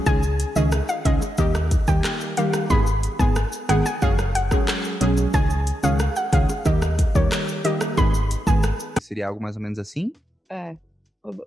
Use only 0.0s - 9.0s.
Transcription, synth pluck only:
0, 0, Header, 1, 2, 480
1, 0, Start_track
1, 0, Tempo, 659341
1, 47, Time_signature, 4, 2, 24, 8
1, 6544, End_track
2, 0, Start_track
2, 0, Title_t, "Synth pluck"
2, 0, Program_c, 0, 84
2, 47, Note_on_c, 0, 80, 105
2, 243, Note_off_c, 0, 80, 0
2, 408, Note_on_c, 0, 75, 84
2, 506, Note_off_c, 0, 75, 0
2, 647, Note_on_c, 0, 77, 87
2, 745, Note_off_c, 0, 77, 0
2, 768, Note_on_c, 0, 75, 82
2, 865, Note_off_c, 0, 75, 0
2, 1007, Note_on_c, 0, 75, 84
2, 1105, Note_off_c, 0, 75, 0
2, 1367, Note_on_c, 0, 79, 83
2, 1465, Note_off_c, 0, 79, 0
2, 1728, Note_on_c, 0, 77, 89
2, 1826, Note_off_c, 0, 77, 0
2, 1967, Note_on_c, 0, 83, 100
2, 2163, Note_off_c, 0, 83, 0
2, 2325, Note_on_c, 0, 80, 75
2, 2424, Note_off_c, 0, 80, 0
2, 2687, Note_on_c, 0, 78, 83
2, 2785, Note_off_c, 0, 78, 0
2, 2808, Note_on_c, 0, 80, 80
2, 2906, Note_off_c, 0, 80, 0
2, 2928, Note_on_c, 0, 77, 88
2, 3026, Note_off_c, 0, 77, 0
2, 3168, Note_on_c, 0, 78, 87
2, 3266, Note_off_c, 0, 78, 0
2, 3888, Note_on_c, 0, 80, 106
2, 4084, Note_off_c, 0, 80, 0
2, 4249, Note_on_c, 0, 77, 88
2, 4346, Note_off_c, 0, 77, 0
2, 4488, Note_on_c, 0, 78, 84
2, 4586, Note_off_c, 0, 78, 0
2, 4609, Note_on_c, 0, 77, 81
2, 4706, Note_off_c, 0, 77, 0
2, 4849, Note_on_c, 0, 75, 83
2, 4946, Note_off_c, 0, 75, 0
2, 5208, Note_on_c, 0, 73, 81
2, 5306, Note_off_c, 0, 73, 0
2, 5568, Note_on_c, 0, 75, 83
2, 5666, Note_off_c, 0, 75, 0
2, 5807, Note_on_c, 0, 83, 99
2, 6003, Note_off_c, 0, 83, 0
2, 6167, Note_on_c, 0, 80, 79
2, 6265, Note_off_c, 0, 80, 0
2, 6544, End_track
0, 0, End_of_file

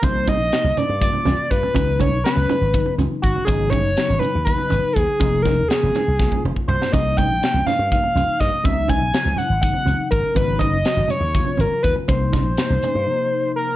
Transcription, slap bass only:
0, 0, Header, 1, 3, 480
1, 0, Start_track
1, 0, Tempo, 491803
1, 33, Time_signature, 7, 3, 24, 8
1, 13427, End_track
2, 0, Start_track
2, 0, Title_t, "Slap bass"
2, 0, Program_c, 0, 36
2, 30, Note_on_c, 0, 36, 88
2, 383, Note_off_c, 0, 36, 0
2, 383, Note_on_c, 0, 34, 74
2, 480, Note_off_c, 0, 34, 0
2, 625, Note_on_c, 0, 36, 65
2, 722, Note_off_c, 0, 36, 0
2, 872, Note_on_c, 0, 43, 71
2, 1059, Note_off_c, 0, 43, 0
2, 1233, Note_on_c, 0, 36, 66
2, 1327, Note_off_c, 0, 36, 0
2, 1476, Note_on_c, 0, 43, 80
2, 1569, Note_off_c, 0, 43, 0
2, 1715, Note_on_c, 0, 37, 84
2, 2073, Note_off_c, 0, 37, 0
2, 2073, Note_on_c, 0, 35, 70
2, 2168, Note_off_c, 0, 35, 0
2, 2312, Note_on_c, 0, 37, 65
2, 2407, Note_off_c, 0, 37, 0
2, 2550, Note_on_c, 0, 32, 71
2, 2739, Note_off_c, 0, 32, 0
2, 2910, Note_on_c, 0, 37, 61
2, 3006, Note_off_c, 0, 37, 0
2, 3158, Note_on_c, 0, 32, 88
2, 3252, Note_off_c, 0, 32, 0
2, 3399, Note_on_c, 0, 32, 89
2, 3750, Note_off_c, 0, 32, 0
2, 3750, Note_on_c, 0, 30, 76
2, 3847, Note_off_c, 0, 30, 0
2, 3998, Note_on_c, 0, 32, 72
2, 4092, Note_off_c, 0, 32, 0
2, 4245, Note_on_c, 0, 39, 76
2, 4429, Note_off_c, 0, 39, 0
2, 4602, Note_on_c, 0, 32, 69
2, 4694, Note_off_c, 0, 32, 0
2, 4847, Note_on_c, 0, 39, 86
2, 4938, Note_off_c, 0, 39, 0
2, 5082, Note_on_c, 0, 29, 83
2, 5455, Note_on_c, 0, 39, 67
2, 5470, Note_off_c, 0, 29, 0
2, 5543, Note_off_c, 0, 39, 0
2, 5692, Note_on_c, 0, 29, 70
2, 5781, Note_off_c, 0, 29, 0
2, 5933, Note_on_c, 0, 36, 73
2, 6114, Note_off_c, 0, 36, 0
2, 6290, Note_on_c, 0, 29, 64
2, 6380, Note_off_c, 0, 29, 0
2, 6519, Note_on_c, 0, 36, 79
2, 6613, Note_off_c, 0, 36, 0
2, 6771, Note_on_c, 0, 36, 76
2, 7121, Note_off_c, 0, 36, 0
2, 7121, Note_on_c, 0, 34, 77
2, 7214, Note_off_c, 0, 34, 0
2, 7358, Note_on_c, 0, 36, 69
2, 7453, Note_off_c, 0, 36, 0
2, 7602, Note_on_c, 0, 43, 72
2, 7788, Note_off_c, 0, 43, 0
2, 7957, Note_on_c, 0, 36, 61
2, 8052, Note_off_c, 0, 36, 0
2, 8205, Note_on_c, 0, 43, 74
2, 8297, Note_off_c, 0, 43, 0
2, 8442, Note_on_c, 0, 37, 86
2, 8789, Note_off_c, 0, 37, 0
2, 8789, Note_on_c, 0, 35, 80
2, 8887, Note_off_c, 0, 35, 0
2, 9031, Note_on_c, 0, 37, 65
2, 9128, Note_off_c, 0, 37, 0
2, 9268, Note_on_c, 0, 32, 78
2, 9458, Note_off_c, 0, 32, 0
2, 9628, Note_on_c, 0, 37, 74
2, 9726, Note_off_c, 0, 37, 0
2, 9874, Note_on_c, 0, 32, 80
2, 9969, Note_off_c, 0, 32, 0
2, 10113, Note_on_c, 0, 32, 82
2, 10464, Note_off_c, 0, 32, 0
2, 10464, Note_on_c, 0, 30, 71
2, 10563, Note_off_c, 0, 30, 0
2, 10701, Note_on_c, 0, 32, 67
2, 10801, Note_off_c, 0, 32, 0
2, 10935, Note_on_c, 0, 39, 76
2, 11130, Note_off_c, 0, 39, 0
2, 11308, Note_on_c, 0, 32, 65
2, 11405, Note_off_c, 0, 32, 0
2, 11557, Note_on_c, 0, 39, 76
2, 11650, Note_off_c, 0, 39, 0
2, 11800, Note_on_c, 0, 36, 87
2, 12151, Note_off_c, 0, 36, 0
2, 12151, Note_on_c, 0, 34, 76
2, 12246, Note_off_c, 0, 34, 0
2, 12395, Note_on_c, 0, 36, 59
2, 12489, Note_off_c, 0, 36, 0
2, 12639, Note_on_c, 0, 43, 69
2, 12731, Note_off_c, 0, 43, 0
2, 13427, End_track
3, 0, Start_track
3, 0, Title_t, "Muted slap bass strokes"
3, 749, Note_on_c, 9, 29, 31
3, 847, Note_off_c, 9, 29, 0
3, 1352, Note_on_c, 9, 29, 29
3, 1450, Note_off_c, 9, 29, 0
3, 1592, Note_on_c, 9, 29, 27
3, 1689, Note_off_c, 9, 29, 0
3, 3033, Note_on_c, 9, 29, 32
3, 3131, Note_off_c, 9, 29, 0
3, 3270, Note_on_c, 9, 29, 28
3, 3367, Note_off_c, 9, 29, 0
3, 4123, Note_on_c, 9, 29, 31
3, 4221, Note_off_c, 9, 29, 0
3, 4970, Note_on_c, 9, 29, 29
3, 5067, Note_off_c, 9, 29, 0
3, 5815, Note_on_c, 9, 29, 31
3, 5913, Note_off_c, 9, 29, 0
3, 6644, Note_on_c, 9, 29, 29
3, 6742, Note_off_c, 9, 29, 0
3, 8315, Note_on_c, 9, 29, 28
3, 8412, Note_off_c, 9, 29, 0
3, 9977, Note_on_c, 9, 29, 26
3, 10074, Note_off_c, 9, 29, 0
3, 11677, Note_on_c, 9, 29, 29
3, 11775, Note_off_c, 9, 29, 0
3, 13427, End_track
0, 0, End_of_file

